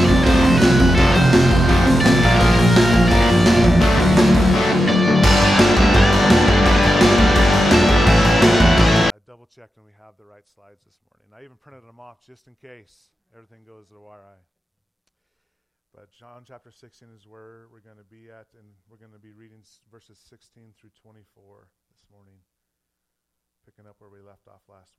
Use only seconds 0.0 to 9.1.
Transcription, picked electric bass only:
0, 0, Header, 1, 2, 480
1, 0, Start_track
1, 0, Tempo, 354820
1, 1316, Time_signature, 4, 2, 24, 8
1, 12315, End_track
2, 0, Start_track
2, 0, Title_t, "Picked electric bass"
2, 0, Program_c, 0, 34
2, 115, Note_on_c, 0, 29, 84
2, 327, Note_off_c, 0, 29, 0
2, 361, Note_on_c, 0, 38, 87
2, 571, Note_off_c, 0, 38, 0
2, 580, Note_on_c, 0, 38, 90
2, 800, Note_off_c, 0, 38, 0
2, 853, Note_on_c, 0, 36, 83
2, 1058, Note_off_c, 0, 36, 0
2, 1086, Note_on_c, 0, 29, 82
2, 1294, Note_off_c, 0, 29, 0
2, 1323, Note_on_c, 0, 29, 97
2, 1534, Note_off_c, 0, 29, 0
2, 1564, Note_on_c, 0, 29, 85
2, 1774, Note_off_c, 0, 29, 0
2, 1812, Note_on_c, 0, 29, 80
2, 2019, Note_off_c, 0, 29, 0
2, 2046, Note_on_c, 0, 29, 80
2, 2256, Note_off_c, 0, 29, 0
2, 2288, Note_on_c, 0, 29, 89
2, 2498, Note_off_c, 0, 29, 0
2, 2544, Note_on_c, 0, 38, 90
2, 2747, Note_off_c, 0, 38, 0
2, 2762, Note_on_c, 0, 33, 85
2, 2975, Note_off_c, 0, 33, 0
2, 3025, Note_on_c, 0, 34, 80
2, 3228, Note_off_c, 0, 34, 0
2, 3261, Note_on_c, 0, 34, 94
2, 3466, Note_off_c, 0, 34, 0
2, 3493, Note_on_c, 0, 34, 87
2, 3702, Note_off_c, 0, 34, 0
2, 3748, Note_on_c, 0, 34, 88
2, 3951, Note_off_c, 0, 34, 0
2, 3984, Note_on_c, 0, 34, 88
2, 4189, Note_off_c, 0, 34, 0
2, 4215, Note_on_c, 0, 31, 90
2, 4424, Note_off_c, 0, 31, 0
2, 4481, Note_on_c, 0, 31, 83
2, 4679, Note_off_c, 0, 31, 0
2, 4699, Note_on_c, 0, 29, 85
2, 4907, Note_off_c, 0, 29, 0
2, 4925, Note_on_c, 0, 40, 84
2, 5139, Note_off_c, 0, 40, 0
2, 5163, Note_on_c, 0, 38, 86
2, 5371, Note_off_c, 0, 38, 0
2, 5380, Note_on_c, 0, 38, 92
2, 5605, Note_off_c, 0, 38, 0
2, 5640, Note_on_c, 0, 38, 79
2, 5857, Note_off_c, 0, 38, 0
2, 5876, Note_on_c, 0, 38, 82
2, 6095, Note_off_c, 0, 38, 0
2, 7093, Note_on_c, 0, 31, 102
2, 7238, Note_off_c, 0, 31, 0
2, 7317, Note_on_c, 0, 31, 98
2, 7467, Note_off_c, 0, 31, 0
2, 7562, Note_on_c, 0, 31, 88
2, 7710, Note_off_c, 0, 31, 0
2, 7806, Note_on_c, 0, 38, 99
2, 7953, Note_off_c, 0, 38, 0
2, 8053, Note_on_c, 0, 31, 101
2, 8344, Note_off_c, 0, 31, 0
2, 8516, Note_on_c, 0, 28, 92
2, 8665, Note_off_c, 0, 28, 0
2, 8764, Note_on_c, 0, 31, 93
2, 8911, Note_off_c, 0, 31, 0
2, 9009, Note_on_c, 0, 31, 100
2, 9154, Note_off_c, 0, 31, 0
2, 9267, Note_on_c, 0, 31, 96
2, 9405, Note_off_c, 0, 31, 0
2, 9496, Note_on_c, 0, 31, 94
2, 9638, Note_off_c, 0, 31, 0
2, 9711, Note_on_c, 0, 38, 101
2, 9860, Note_off_c, 0, 38, 0
2, 9960, Note_on_c, 0, 31, 91
2, 10253, Note_off_c, 0, 31, 0
2, 10435, Note_on_c, 0, 28, 95
2, 10582, Note_off_c, 0, 28, 0
2, 10676, Note_on_c, 0, 31, 91
2, 10823, Note_off_c, 0, 31, 0
2, 10913, Note_on_c, 0, 33, 108
2, 11060, Note_off_c, 0, 33, 0
2, 11156, Note_on_c, 0, 33, 101
2, 11302, Note_off_c, 0, 33, 0
2, 11381, Note_on_c, 0, 33, 93
2, 11531, Note_off_c, 0, 33, 0
2, 11634, Note_on_c, 0, 40, 95
2, 11779, Note_off_c, 0, 40, 0
2, 11879, Note_on_c, 0, 33, 106
2, 12169, Note_off_c, 0, 33, 0
2, 12315, End_track
0, 0, End_of_file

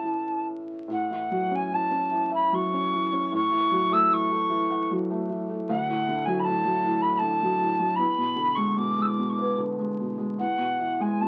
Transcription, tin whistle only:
0, 0, Header, 1, 2, 480
1, 0, Start_track
1, 0, Key_signature, 3, "major"
1, 0, Tempo, 868307
1, 491, Time_signature, 3, 2, 24, 8
1, 491, Tempo, 817439
1, 1931, Tempo, 784314
1, 3371, Tempo, 770218
1, 5291, Tempo, 808625
1, 6772, End_track
2, 0, Start_track
2, 0, Title_t, "Tin whistle"
2, 0, Program_c, 0, 75
2, 0, Note_on_c, 0, 81, 67
2, 256, Note_off_c, 0, 81, 0
2, 510, Note_on_c, 0, 78, 63
2, 878, Note_on_c, 0, 80, 62
2, 887, Note_off_c, 0, 78, 0
2, 987, Note_on_c, 0, 81, 71
2, 995, Note_off_c, 0, 80, 0
2, 1338, Note_off_c, 0, 81, 0
2, 1341, Note_on_c, 0, 83, 71
2, 1461, Note_on_c, 0, 85, 74
2, 1470, Note_off_c, 0, 83, 0
2, 1928, Note_off_c, 0, 85, 0
2, 1932, Note_on_c, 0, 85, 91
2, 2289, Note_on_c, 0, 88, 87
2, 2298, Note_off_c, 0, 85, 0
2, 2412, Note_on_c, 0, 85, 85
2, 2421, Note_off_c, 0, 88, 0
2, 2893, Note_off_c, 0, 85, 0
2, 3367, Note_on_c, 0, 78, 86
2, 3717, Note_on_c, 0, 80, 79
2, 3726, Note_off_c, 0, 78, 0
2, 3803, Note_on_c, 0, 83, 57
2, 3813, Note_off_c, 0, 80, 0
2, 3831, Note_on_c, 0, 81, 94
2, 3840, Note_off_c, 0, 83, 0
2, 4192, Note_on_c, 0, 83, 82
2, 4202, Note_off_c, 0, 81, 0
2, 4293, Note_on_c, 0, 81, 85
2, 4302, Note_off_c, 0, 83, 0
2, 4778, Note_on_c, 0, 83, 84
2, 4788, Note_off_c, 0, 81, 0
2, 5150, Note_on_c, 0, 85, 82
2, 5160, Note_off_c, 0, 83, 0
2, 5287, Note_on_c, 0, 86, 74
2, 5296, Note_off_c, 0, 85, 0
2, 5432, Note_on_c, 0, 88, 48
2, 5441, Note_off_c, 0, 86, 0
2, 5458, Note_on_c, 0, 86, 76
2, 5467, Note_off_c, 0, 88, 0
2, 5597, Note_on_c, 0, 85, 49
2, 5605, Note_off_c, 0, 86, 0
2, 5605, Note_on_c, 0, 86, 73
2, 5614, Note_off_c, 0, 85, 0
2, 5767, Note_off_c, 0, 86, 0
2, 6247, Note_on_c, 0, 78, 65
2, 6617, Note_on_c, 0, 80, 64
2, 6626, Note_off_c, 0, 78, 0
2, 6730, Note_on_c, 0, 81, 75
2, 6739, Note_off_c, 0, 80, 0
2, 6772, Note_off_c, 0, 81, 0
2, 6772, End_track
0, 0, End_of_file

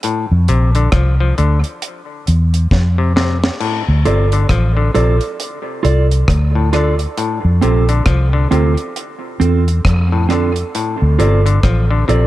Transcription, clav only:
0, 0, Header, 1, 2, 480
1, 0, Start_track
1, 0, Tempo, 892326
1, 23, Time_signature, 4, 2, 24, 8
1, 6598, End_track
2, 0, Start_track
2, 0, Title_t, "Clav"
2, 0, Program_c, 0, 7
2, 22, Note_on_c, 0, 45, 78
2, 138, Note_off_c, 0, 45, 0
2, 262, Note_on_c, 0, 48, 76
2, 378, Note_off_c, 0, 48, 0
2, 405, Note_on_c, 0, 50, 75
2, 483, Note_off_c, 0, 50, 0
2, 502, Note_on_c, 0, 53, 83
2, 618, Note_off_c, 0, 53, 0
2, 648, Note_on_c, 0, 53, 77
2, 724, Note_off_c, 0, 53, 0
2, 742, Note_on_c, 0, 50, 75
2, 858, Note_off_c, 0, 50, 0
2, 1604, Note_on_c, 0, 48, 70
2, 1682, Note_off_c, 0, 48, 0
2, 1700, Note_on_c, 0, 48, 77
2, 1817, Note_off_c, 0, 48, 0
2, 1939, Note_on_c, 0, 45, 83
2, 2056, Note_off_c, 0, 45, 0
2, 2181, Note_on_c, 0, 48, 74
2, 2297, Note_off_c, 0, 48, 0
2, 2329, Note_on_c, 0, 50, 72
2, 2405, Note_off_c, 0, 50, 0
2, 2424, Note_on_c, 0, 53, 87
2, 2539, Note_off_c, 0, 53, 0
2, 2564, Note_on_c, 0, 50, 75
2, 2642, Note_off_c, 0, 50, 0
2, 2660, Note_on_c, 0, 48, 74
2, 2777, Note_off_c, 0, 48, 0
2, 3526, Note_on_c, 0, 45, 72
2, 3602, Note_off_c, 0, 45, 0
2, 3620, Note_on_c, 0, 50, 77
2, 3736, Note_off_c, 0, 50, 0
2, 3860, Note_on_c, 0, 45, 82
2, 3977, Note_off_c, 0, 45, 0
2, 4102, Note_on_c, 0, 48, 79
2, 4217, Note_off_c, 0, 48, 0
2, 4243, Note_on_c, 0, 50, 74
2, 4321, Note_off_c, 0, 50, 0
2, 4340, Note_on_c, 0, 53, 88
2, 4456, Note_off_c, 0, 53, 0
2, 4482, Note_on_c, 0, 50, 76
2, 4560, Note_off_c, 0, 50, 0
2, 4579, Note_on_c, 0, 48, 80
2, 4696, Note_off_c, 0, 48, 0
2, 5446, Note_on_c, 0, 45, 74
2, 5522, Note_off_c, 0, 45, 0
2, 5542, Note_on_c, 0, 50, 79
2, 5657, Note_off_c, 0, 50, 0
2, 5783, Note_on_c, 0, 45, 79
2, 5898, Note_off_c, 0, 45, 0
2, 6019, Note_on_c, 0, 48, 77
2, 6136, Note_off_c, 0, 48, 0
2, 6163, Note_on_c, 0, 50, 76
2, 6241, Note_off_c, 0, 50, 0
2, 6259, Note_on_c, 0, 53, 88
2, 6376, Note_off_c, 0, 53, 0
2, 6404, Note_on_c, 0, 50, 81
2, 6482, Note_off_c, 0, 50, 0
2, 6498, Note_on_c, 0, 48, 76
2, 6598, Note_off_c, 0, 48, 0
2, 6598, End_track
0, 0, End_of_file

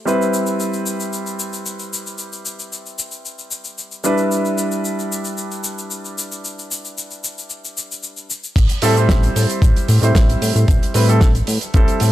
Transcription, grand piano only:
0, 0, Header, 1, 2, 480
1, 0, Start_track
1, 0, Key_signature, 0, "minor"
1, 0, Tempo, 530973
1, 58, Time_signature, 4, 2, 24, 8
1, 10951, End_track
2, 0, Start_track
2, 0, Title_t, "Grand piano"
2, 0, Program_c, 0, 0
2, 49, Note_on_c, 0, 55, 68
2, 56, Note_on_c, 0, 60, 63
2, 63, Note_on_c, 0, 64, 62
2, 69, Note_on_c, 0, 71, 74
2, 3625, Note_off_c, 0, 55, 0
2, 3629, Note_off_c, 0, 60, 0
2, 3633, Note_off_c, 0, 64, 0
2, 3636, Note_off_c, 0, 71, 0
2, 3650, Note_on_c, 0, 55, 70
2, 3656, Note_on_c, 0, 62, 63
2, 3660, Note_on_c, 0, 64, 66
2, 3666, Note_on_c, 0, 71, 78
2, 7466, Note_off_c, 0, 55, 0
2, 7469, Note_off_c, 0, 62, 0
2, 7471, Note_off_c, 0, 64, 0
2, 7474, Note_off_c, 0, 71, 0
2, 7975, Note_on_c, 0, 55, 92
2, 7976, Note_on_c, 0, 60, 84
2, 7979, Note_on_c, 0, 64, 85
2, 7982, Note_on_c, 0, 69, 101
2, 8070, Note_off_c, 0, 55, 0
2, 8071, Note_off_c, 0, 60, 0
2, 8072, Note_off_c, 0, 64, 0
2, 8074, Note_off_c, 0, 69, 0
2, 8092, Note_on_c, 0, 55, 76
2, 8099, Note_on_c, 0, 60, 72
2, 8104, Note_on_c, 0, 64, 73
2, 8112, Note_on_c, 0, 72, 84
2, 9027, Note_off_c, 0, 55, 0
2, 9030, Note_off_c, 0, 60, 0
2, 9033, Note_off_c, 0, 64, 0
2, 9037, Note_off_c, 0, 72, 0
2, 9053, Note_on_c, 0, 55, 74
2, 9061, Note_on_c, 0, 60, 67
2, 9066, Note_on_c, 0, 64, 70
2, 9072, Note_on_c, 0, 72, 81
2, 9866, Note_off_c, 0, 55, 0
2, 9869, Note_off_c, 0, 60, 0
2, 9872, Note_off_c, 0, 64, 0
2, 9875, Note_off_c, 0, 72, 0
2, 9892, Note_on_c, 0, 55, 79
2, 9895, Note_on_c, 0, 60, 73
2, 9899, Note_on_c, 0, 64, 71
2, 9901, Note_on_c, 0, 71, 85
2, 9993, Note_off_c, 0, 55, 0
2, 9995, Note_off_c, 0, 60, 0
2, 9997, Note_off_c, 0, 64, 0
2, 9998, Note_off_c, 0, 71, 0
2, 10021, Note_on_c, 0, 55, 83
2, 10024, Note_on_c, 0, 60, 75
2, 10027, Note_on_c, 0, 64, 76
2, 10030, Note_on_c, 0, 69, 90
2, 10170, Note_off_c, 0, 55, 0
2, 10172, Note_off_c, 0, 60, 0
2, 10174, Note_off_c, 0, 64, 0
2, 10175, Note_off_c, 0, 69, 0
2, 10613, Note_on_c, 0, 55, 82
2, 10618, Note_on_c, 0, 60, 75
2, 10625, Note_on_c, 0, 64, 77
2, 10630, Note_on_c, 0, 69, 92
2, 10951, Note_off_c, 0, 55, 0
2, 10951, Note_off_c, 0, 60, 0
2, 10951, Note_off_c, 0, 64, 0
2, 10951, Note_off_c, 0, 69, 0
2, 10951, End_track
0, 0, End_of_file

